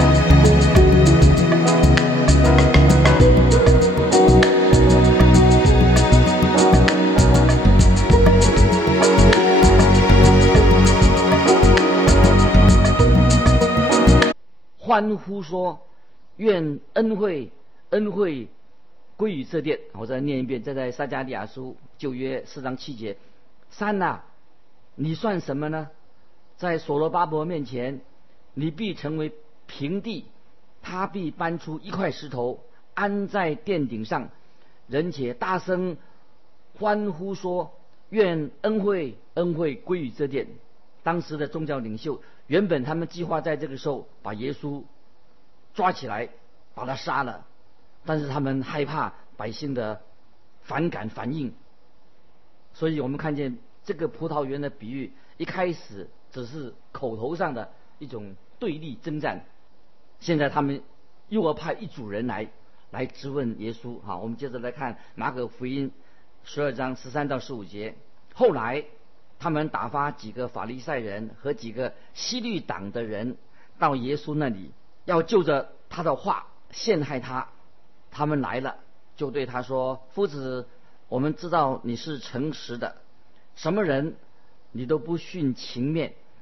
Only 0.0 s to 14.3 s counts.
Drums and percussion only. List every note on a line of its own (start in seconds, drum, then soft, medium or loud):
0.00 shaker soft
0.15 shaker soft
0.31 muted conga medium
0.45 high conga medium
0.45 low conga medium
0.45 shaker medium
0.61 shaker soft
0.75 kick loud
0.75 muted conga medium
0.75 low woodblock medium
0.75 shaker soft
0.92 high conga medium
1.06 low conga medium
1.06 shaker medium
1.22 kick medium
1.22 low conga medium
1.22 shaker soft
1.37 muted conga soft
1.37 high conga medium
1.37 shaker soft
1.52 low woodblock medium
1.67 shaker medium
1.83 muted conga medium
1.83 high conga loud
1.83 shaker soft
1.97 finger snap medium
1.97 shaker soft
2.28 low woodblock medium
2.28 shaker medium
2.45 muted conga medium
2.45 high conga medium
2.45 shaker soft
2.58 cross-stick medium
2.58 shaker soft
2.74 cross-stick medium
2.90 muted conga medium
2.90 high conga medium
2.90 low conga medium
2.90 shaker medium
3.06 cross-stick medium
3.06 low woodblock medium
3.06 shaker soft
3.20 kick loud
3.20 shaker soft
3.37 high conga medium
3.51 shaker medium
3.66 kick medium
3.66 low woodblock medium
3.66 shaker soft
3.81 high conga medium
3.81 shaker soft
3.97 low conga medium
4.12 shaker medium
4.28 high conga medium
4.28 shaker soft
4.43 finger snap medium
4.43 low woodblock medium
4.43 shaker soft
4.73 kick loud
4.73 muted conga medium
4.73 shaker medium
4.89 high conga medium
4.89 shaker soft
5.04 shaker soft
5.20 muted conga medium
5.20 low woodblock medium
5.34 high conga medium
5.34 low conga medium
5.34 shaker medium
5.51 shaker soft
5.65 kick loud
5.65 shaker soft
5.81 high conga medium
5.96 muted conga medium
5.96 low woodblock medium
5.96 shaker medium
6.12 shaker soft
6.26 high conga medium
6.26 shaker soft
6.42 muted conga medium
6.42 low conga medium
6.58 shaker medium
6.73 high conga medium
6.73 low woodblock medium
6.73 shaker soft
6.88 finger snap medium
6.88 shaker soft
7.18 kick loud
7.18 muted conga medium
7.18 shaker medium
7.34 muted conga medium
7.34 high conga medium
7.34 shaker soft
7.49 low woodblock medium
7.49 shaker soft
7.79 kick loud
7.79 high conga medium
7.79 shaker medium
7.96 shaker soft
8.10 kick loud
8.10 shaker soft
8.26 high conga loud
8.26 low woodblock medium
8.42 shaker medium
8.57 kick medium
8.57 shaker soft
8.72 high conga medium
8.72 shaker soft
8.87 low conga medium
9.02 low woodblock medium
9.02 shaker medium
9.18 high conga loud
9.18 shaker soft
9.33 finger snap medium
9.33 shaker soft
9.63 kick loud
9.63 muted conga medium
9.63 shaker medium
9.79 high conga medium
9.79 low woodblock medium
9.79 shaker soft
9.94 shaker soft
10.09 muted conga medium
10.23 high conga loud
10.23 low conga medium
10.23 shaker medium
10.41 shaker soft
10.55 kick loud
10.55 low woodblock medium
10.55 shaker soft
10.71 high conga loud
10.85 muted conga medium
10.85 shaker medium
11.01 kick medium
11.01 shaker soft
11.17 high conga medium
11.17 shaker soft
11.32 muted conga medium
11.32 low conga medium
11.32 low woodblock medium
11.48 shaker medium
11.63 high conga medium
11.63 shaker soft
11.77 finger snap medium
11.77 shaker soft
12.08 kick loud
12.08 muted conga medium
12.08 low woodblock medium
12.08 shaker medium
12.24 muted conga medium
12.24 high conga medium
12.24 shaker soft
12.39 shaker soft
12.69 kick loud
12.69 high conga loud
12.69 shaker medium
12.85 low woodblock medium
12.85 shaker soft
12.99 kick loud
12.99 shaker soft
13.15 high conga medium
13.30 shaker medium
13.46 kick medium
13.46 low woodblock medium
13.46 shaker soft
13.61 high conga medium
13.61 shaker soft
13.77 low conga medium
13.92 shaker medium
14.07 high conga medium
14.07 shaker soft
14.22 finger snap medium
14.22 low woodblock medium
14.22 shaker soft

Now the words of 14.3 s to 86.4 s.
欢呼说：愿恩惠，恩惠。归于这殿，我再念一遍，这在撒加利亚书旧约四章七节。三呐，你算什么呢？在所罗巴伯面前，你必成为平地，他必搬出一块石头，安在殿顶上，人且大声欢呼说：愿恩惠恩惠归于这殿。当时的宗教领袖原本他们计划在这个时候把耶稣抓起来，把他杀了。但是他们害怕百姓的反感反应，所以我们看见这个葡萄园的比喻一开始只是口头上的一种对立征战，现在他们又要派一组人来来质问耶稣。好，我们接着来看马可福音十二章十三到十五节。后来他们打发几个法利赛人和几个西律党的人到耶稣那里，要就着他的话陷害他。他们来了，就对他说：“夫子，我们知道你是诚实的，什么人你都不徇情面，